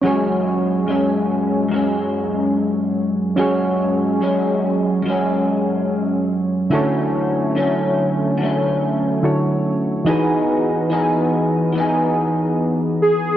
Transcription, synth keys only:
0.02 3.33 C#4 medium
0.02 3.34 F#4 medium
0.02 3.35 G#4 medium
0.07 3.36 C#5 medium
3.36 6.68 C#4 medium
3.36 6.69 F#4 medium
3.36 6.69 G#4 medium
3.41 6.70 C#5 medium
6.70 9.18 D3 medium
6.70 9.19 E4 medium
6.70 9.19 F#4 medium
6.70 9.20 A4 medium
6.75 9.21 C#5 medium
9.22 10.07 D3 soft
9.22 10.07 E4 soft
9.22 10.06 F#4 soft
9.22 10.08 A4 soft
9.22 10.08 C#5 soft
10.05 13.37 E3 medium
10.05 13.37 D#4 medium
10.05 13.37 F#4 medium
10.09 13.37 G#4 medium
10.09 13.37 B4 medium

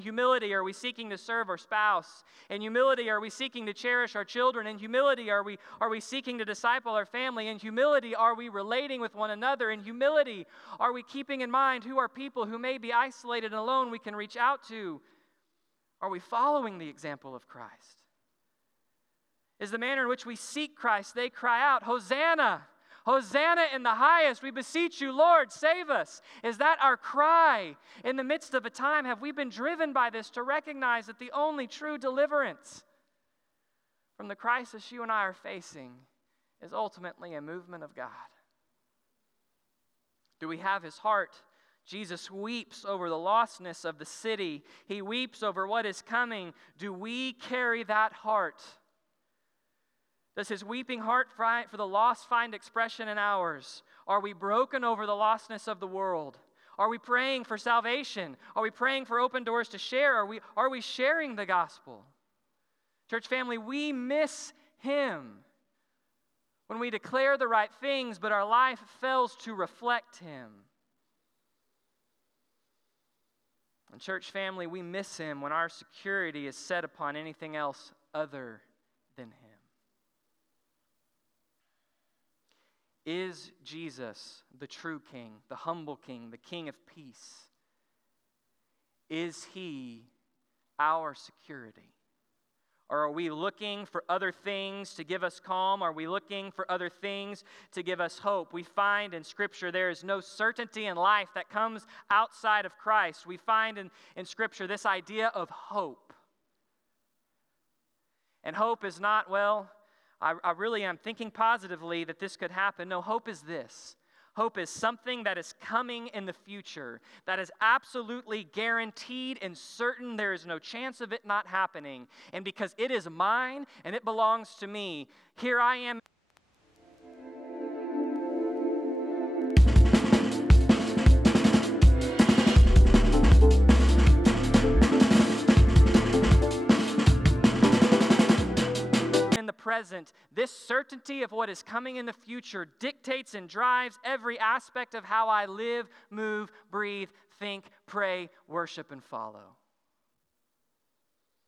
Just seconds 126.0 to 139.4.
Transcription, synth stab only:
133.13 133.22 C4 medium
133.13 133.22 D4 medium
133.13 133.22 F4 medium
133.13 133.22 A4 medium
133.41 133.50 C4 medium
133.41 133.50 D4 medium
133.41 133.50 F4 medium
133.41 133.50 A4 medium
134.63 134.72 C4 medium
134.63 134.72 D4 medium
134.63 134.72 F4 medium
134.63 134.72 A4 medium
134.91 135.00 C4 medium
134.91 135.00 D4 medium
134.91 135.00 F4 medium
134.91 135.00 A4 medium
136.13 136.22 C4 medium
136.13 136.22 D4 medium
136.13 136.22 F4 medium
136.13 136.22 A4 medium
136.41 136.50 C4 medium
136.41 136.50 D4 medium
136.41 136.50 F4 medium
136.41 136.50 A4 medium
137.63 137.72 D4 medium
137.63 137.72 E4 medium
137.63 137.72 G4 medium
137.63 137.72 B4 medium
137.91 138.00 D4 medium
137.91 138.00 E4 medium
137.91 138.00 G4 medium
137.91 138.00 B4 medium
139.13 139.22 D4 medium
139.13 139.22 E4 medium
139.13 139.22 G4 medium
139.13 139.22 B4 medium

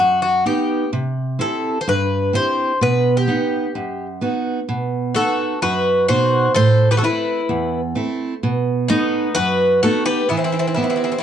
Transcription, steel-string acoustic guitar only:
0.00 0.44 F#2 medium
0.46 0.83 B3 soft
0.46 0.83 D#4 soft
0.46 0.84 F#5 soft
0.93 1.38 C3 medium
1.39 1.77 C4 soft
1.39 1.77 E4 soft
1.39 1.77 G4 soft
1.88 2.33 G2 medium
2.33 2.71 C4 soft
2.33 2.72 E4 soft
2.33 2.72 G4 soft
2.81 3.26 B2 medium
3.27 3.65 B3 soft
3.27 3.65 D#4 soft
3.27 3.66 F#5 medium
3.75 4.20 F#2 medium
4.21 4.59 B3 soft
4.21 4.59 D#4 soft
4.21 4.59 F#4 soft
4.69 5.14 B2 medium
5.15 5.53 B3 soft
5.15 5.53 D#4 soft
5.15 5.53 F#4 soft
5.62 6.08 F#2 medium
6.09 6.47 B2 soft
6.09 6.47 D#4 soft
6.09 6.47 F#4 soft
6.56 7.01 A2 medium
7.03 7.40 A3 soft
7.03 7.40 C4 soft
7.03 7.41 E4 medium
7.49 7.95 E2 medium
7.95 8.33 A3 medium
7.95 8.33 C4 soft
7.95 8.33 E4 soft
8.43 8.88 B2 medium
8.90 9.27 A3 soft
8.90 9.27 B3 soft
8.90 9.27 D#4 medium
9.37 9.82 F#2 medium
9.83 10.21 A3 soft
9.83 10.21 B3 soft
9.83 10.21 D#4 medium
10.31 10.76 E3 medium
10.77 11.14 B3 soft
10.77 11.14 E4 soft
10.77 11.15 G4 soft

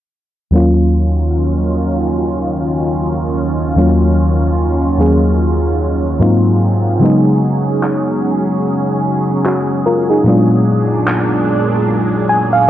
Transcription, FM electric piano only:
0.51 3.72 D#2 medium
0.51 3.73 F#3 medium
0.51 3.74 A#3 medium
0.51 3.74 C#4 medium
0.56 3.75 F4 medium
3.76 4.97 D#2 medium
3.76 4.98 F#3 medium
3.76 4.98 A#3 medium
3.76 4.99 C#4 medium
3.76 5.00 F4 medium
4.98 6.20 D#2 medium
4.98 6.19 F#3 soft
4.98 6.19 A#3 soft
4.98 6.21 C#4 soft
4.98 6.22 G#4 medium
6.20 7.01 G#2 medium
6.20 7.00 F#3 medium
6.20 7.02 A#3 medium
6.20 7.02 C4 medium
6.20 7.02 D#4 medium
6.20 7.03 F4 medium
6.99 10.21 C#3 medium
6.99 10.22 F#3 medium
6.99 10.22 G#3 medium
6.99 10.23 B3 medium
7.05 9.42 D#4 medium
9.46 9.84 C#4 soft
9.46 9.84 F#4 medium
9.86 10.08 F4 medium
9.86 10.08 A#4 medium
10.10 10.48 D#4 soft
10.10 10.48 G#4 medium
10.24 12.64 A#2 medium
10.24 12.65 F#3 medium
10.24 12.65 G#3 medium
10.24 12.66 B3 medium
10.28 12.66 D4 medium
10.28 12.67 F4 medium
12.29 12.51 G#5 medium
12.53 12.68 F5 medium

